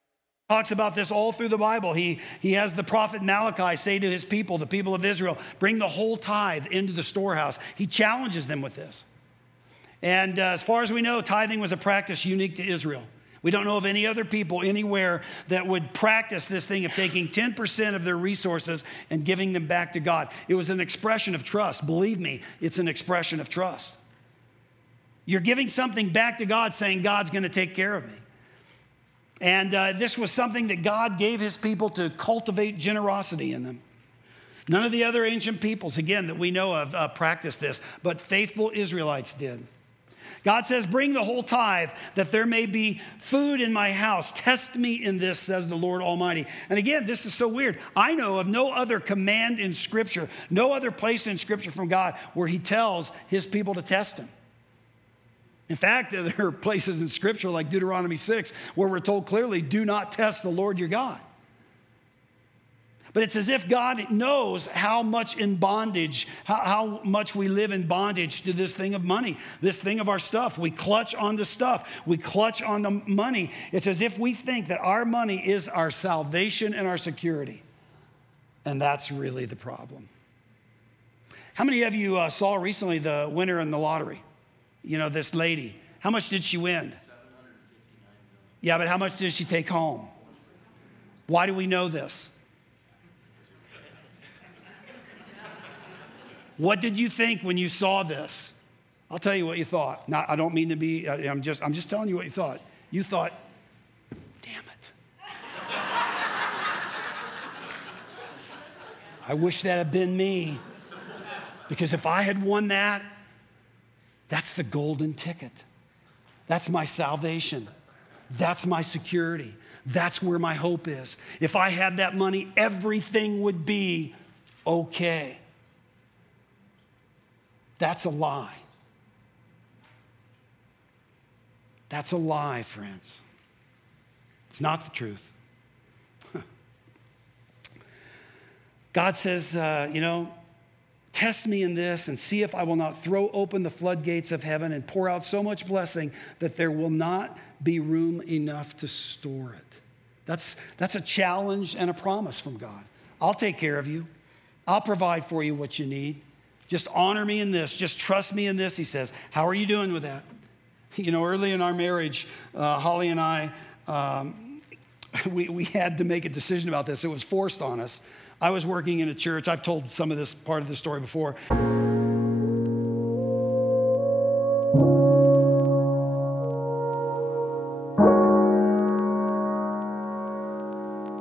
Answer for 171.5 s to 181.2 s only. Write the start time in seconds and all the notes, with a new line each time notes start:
Already playing: C#5 A#5
171.50 A#2 A#3 C#4
171.55 G#4 A#4
172.36 A#4
173.17 C5
173.97 C#5
174.73 C#3 C#4
174.78 D#4 F4 C#5
174.82 C#5
176.41 A#4
177.98 G#3 D#4
178.02 F#4 A#4
178.07 C#5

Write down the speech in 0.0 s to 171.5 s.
talks about this all through the Bible. He, he has the prophet Malachi say to his people, the people of Israel, bring the whole tithe into the storehouse. He challenges them with this. And uh, as far as we know, tithing was a practice unique to Israel. We don't know of any other people anywhere that would practice this thing of taking 10% of their resources and giving them back to God. It was an expression of trust. Believe me, it's an expression of trust. You're giving something back to God, saying, God's going to take care of me. And uh, this was something that God gave his people to cultivate generosity in them. None of the other ancient peoples, again, that we know of, uh, practiced this, but faithful Israelites did. God says, Bring the whole tithe that there may be food in my house. Test me in this, says the Lord Almighty. And again, this is so weird. I know of no other command in Scripture, no other place in Scripture from God where He tells His people to test Him. In fact, there are places in Scripture like Deuteronomy 6 where we're told clearly, do not test the Lord your God. But it's as if God knows how much in bondage, how, how, much we live in bondage to this thing of money, this thing of our stuff. We clutch on the stuff, we clutch on the money. It's as if we think that our money is our salvation and our security. And that's really the problem. How many of you uh, saw recently the winner in the lottery? You know, this lady. How much did she win? Yeah, but how much did she take home? Why do we know this? What did you think when you saw this? I'll tell you what you thought. Not, I don't mean to be, I'm just, I'm just telling you what you thought. You thought, damn it. I wish that had been me. Because if I had won that, that's the golden ticket. That's my salvation. That's my security. That's where my hope is. If I had that money, everything would be okay. That's a lie. That's a lie, friends. It's not the truth. God says, uh, you know, Test me in this and see if I will not throw open the floodgates of heaven and pour out so much blessing that there will not be room enough to store it. That's, that's a challenge and a promise from God. I'll take care of you, I'll provide for you what you need. Just honor me in this, just trust me in this, he says. How are you doing with that? You know, early in our marriage, uh, Holly and I, um, we, we had to make a decision about this. It was forced on us. I was working in a church. I've told some of this part of the story before.